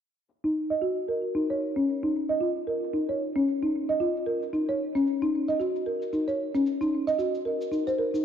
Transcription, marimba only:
0.44 D#4
0.70 D#5
0.82 F#4
1.08 A#4
1.35 D#4
1.50 C#5
1.76 C#4
2.03 D#4
2.29 D#5
2.41 F4
2.67 A#4
2.93 D#4
3.09 C#5
3.36 C#4
3.63 D#4
3.89 D#5
4.00 F4
4.26 A#4
4.53 D#4
4.69 C#5
4.95 C#4
5.22 D#4
5.48 D#5
5.60 F#4
5.86 A#4
6.13 D#4
6.28 C#5
6.55 C#4
6.81 D#4
7.07 D#5
7.19 F#4
7.45 A#4
7.72 D#4
7.87 C5
7.99 A#4
8.14 D#4

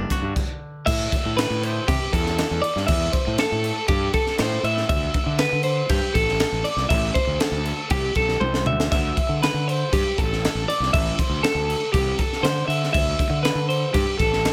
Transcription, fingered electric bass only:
0.22 G2
0.87 A2
1.25 A2
1.50 A2
1.88 C3
2.13 E2
2.51 E2
2.76 G2
2.89 E2
3.27 A2
3.52 A2
3.89 G2
4.39 A2
4.63 A2
4.90 D2
5.26 D3
5.52 D3
5.89 G2
6.15 A1
6.52 A1
6.76 C2
6.90 A1
7.27 D2
7.51 D2
7.91 C2
8.16 B1
8.40 C2
8.66 D2
8.92 D2
9.29 D3
9.54 D3
9.92 G2
10.18 A1
10.55 A1
10.80 C2
10.94 A1
11.29 D2
11.55 D2
11.94 C2
12.43 D3
12.68 D3
12.95 D2
13.30 D3
13.55 D3
13.95 G2
14.19 A1

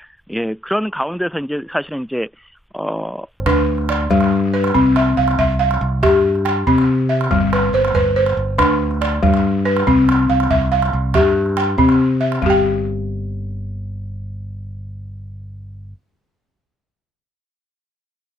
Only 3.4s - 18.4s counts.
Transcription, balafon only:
Already playing: C5
3.46 D4 B4
3.90 D5
4.11 G3
4.54 B4
4.74 C4
4.97 E5
5.17 F5
5.39 E5
5.59 F5
6.03 G4 E5
6.45 G5
6.67 C4
7.09 E5
7.31 G3
7.53 B4
7.74 C5
7.95 B4
8.16 C5
8.58 D4 B4
9.01 D5
9.23 G3
9.65 B4
9.87 C4
10.30 F5
10.51 E5
10.72 F5
11.15 G4 E5
11.57 G5
11.78 C4
12.21 E5
12.42 G3
12.46 G4 G5

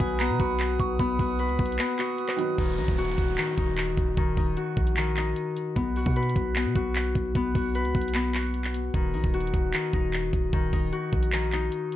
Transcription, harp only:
Already playing: B3 D#4 F#4 B4
0.20 B3
0.40 F#4
1.00 B3
1.19 F#4
1.39 B4
1.79 B3
1.99 F#4
2.58 D#3
2.78 D#4
2.98 F#4
3.38 D#3
3.58 D#4
4.18 D#3
4.37 D#4
4.57 F#4
4.97 D#3
5.17 D#4
5.76 B3
5.97 F#4
6.16 B4
6.56 B3
6.76 F#4
7.36 B3
7.55 F#4
7.75 B4
8.15 B3
8.34 F#4
8.94 D#3
9.14 D#4
9.34 F#4
9.73 D#3
9.93 D#4
10.53 D#3
10.73 D#4
10.92 F#4
11.33 D#3
11.53 D#4

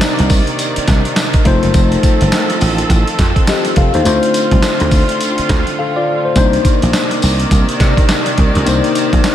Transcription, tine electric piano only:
Already playing: A#3 D4 D#4 C5
1.45 A3 D#4 F4 C5
3.48 G4 D#5
3.77 A4 F5
3.94 D#4 C5
4.04 A3 D4 F4 C5
5.79 A4 F5
5.96 F4 D5
6.25 C5
6.35 A#3 D4 D#4 C5
8.66 A#3 D4 D#4 C5

